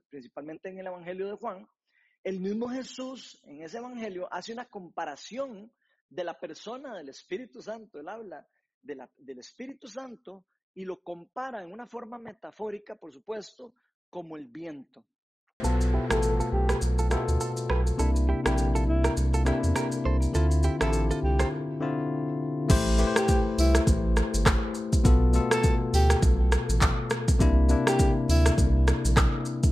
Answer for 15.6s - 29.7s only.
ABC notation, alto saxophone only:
X:1
M:4/4
L:1/16
Q:"Swing 16ths" 1/4=102
K:Aphr
V:1 name="Alto saxophone"
z3 A2 z G2 z8 | z3 G2 z E2 z8 | z3 A2 z G2 z8 | z3 G2 z E2 z8 |
z3 A2 z G2 z8 | z3 G2 z E2 z8 |]